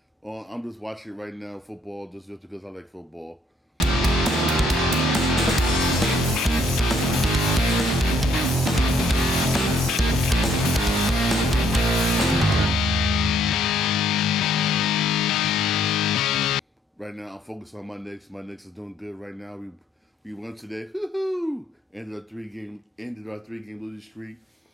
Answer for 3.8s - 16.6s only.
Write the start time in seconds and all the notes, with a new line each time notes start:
3.81 F1 F2 C3 F3, kick, ride
4.04 F1 F2 C3 F3, kick, ride
4.26 D#2 F2 C3 F3, snare, ride
4.48 F2 C3 F3, ride
4.59 kick
4.70 F1 F2 C3 F3, kick, ride
4.92 D#2 F2 C3 F3, ride
5.14 F1 F2 C3 F3, snare, ride
5.36 F2 C3 F3, snare
5.48 snare
5.58 F1 F2 C3 F3, kick, crash
5.80 open hi-hat
5.92 F1 F2 C3, snare
6.01 C2 C3 G3, snare, open hi-hat
6.13 F1 F2 C3
6.24 open hi-hat
6.46 D#2 D#3 A#3, kick, open hi-hat
6.58 F1 F2 C3
6.68 open hi-hat
6.79 A#1 A#2 F3, kick
6.90 F1 F2 C3, snare, open hi-hat
7.02 F1 F2 C3
7.13 F1 F2 C3, open hi-hat
7.24 G#1 G#2 D#3 G#3, kick, snare
7.35 kick, open hi-hat
7.57 A#1 A#2 F3 A#3, kick, open hi-hat
7.69 snare
7.79 snare, open hi-hat
7.90 F1 F2 C3
8.01 F1 F2 C3, kick
8.12 F1 F2 C3
8.23 F1 F2 C3, kick, open hi-hat
8.33 G#1 G#2 D#3
8.44 F1 F2 C3, open hi-hat
8.67 F1 F2 C3, snare
8.78 F1 F2 C3, kick
8.88 F1 F2 C3, open hi-hat
8.99 F1 F2 C3
9.09 F1 F2 C3 F3, kick, open hi-hat
9.33 open hi-hat
9.43 F1 F2 C3
9.54 C2 C3 G3, snare
9.66 F1 F2 C3
9.76 open hi-hat
9.99 D#2 D#3 A#3, kick
10.10 F1 F2 C3
10.21 open hi-hat
10.32 A#1 A#2 F3, kick
10.43 F1 F2 C3, snare, open hi-hat
10.54 F1 F2 C3
10.65 F1 F2 C3, open hi-hat
10.76 G#1 G#2 D#3 G#3, kick, snare
10.87 kick, open hi-hat
11.09 A#1 A#2 F3 A#3, kick
11.31 snare, open hi-hat
11.42 F1 F2 C3
11.53 F1 F2 C3, kick, open hi-hat
11.63 F1 F2 C3
11.75 A#1 A#2 F3 A#3, kick, open hi-hat
11.97 open hi-hat
12.19 F1 F2 C3 F3, snare
12.31 high tom
12.40 G#1 G#2 D#3 G#3, mid tom
12.52 floor tom
12.62 G#2 D#3 G#3
13.52 G#2 D#3 G#3
14.41 G#2 D#3 G#3
15.28 G#2 D#3 G#3
16.16 C#3 G#3 C#4